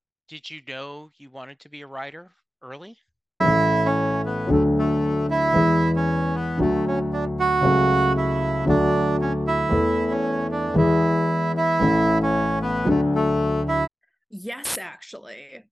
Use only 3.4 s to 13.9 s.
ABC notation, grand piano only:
X:1
M:4/4
L:1/8
Q:1/4=114
K:A
V:1 name="Grand piano" clef=bass
[A,,,A,,E,A,CA]4 [D,,D,F,A,DA]4 | [E,,E,G,B,G]4 [D,,D,F,A,F]4 | [C,,C,F,A,F]4 [D,,D,F,A,F]4 | [E,,E,A,B,A]4 [E,,E,G,B,G]4 |
[A,,,A,,E,A,CA]4 [D,,D,F,A,DA]4 |]